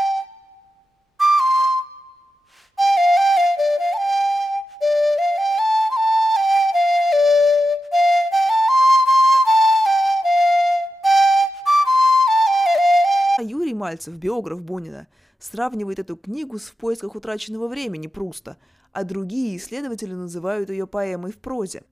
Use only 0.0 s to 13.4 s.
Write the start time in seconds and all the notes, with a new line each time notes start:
Already playing: G5
1.20 D6
1.40 C6
2.78 G5
2.97 F5
3.17 G5
3.37 F5
3.58 D5
3.79 F5
3.93 A5
3.98 G5
4.81 D5
5.18 F5
5.38 G5
5.59 A5
5.91 C6
5.97 A5
6.36 G5
6.74 F5
7.12 D5
7.92 F5
8.32 G5
8.49 A5
8.69 C6
9.07 C6
9.46 A5
9.86 G5
10.24 F5
11.04 G5
11.66 D6
11.86 C6
12.28 A5
12.47 G5
12.66 F5
12.75 D5 F5
13.04 G5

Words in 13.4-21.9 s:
Юрий Мальцев, биограф Бунина, сравнивает эту книгу с «В поисках утраченного времени» Пруста, а другие исследователи называют ее поэмой в прозе.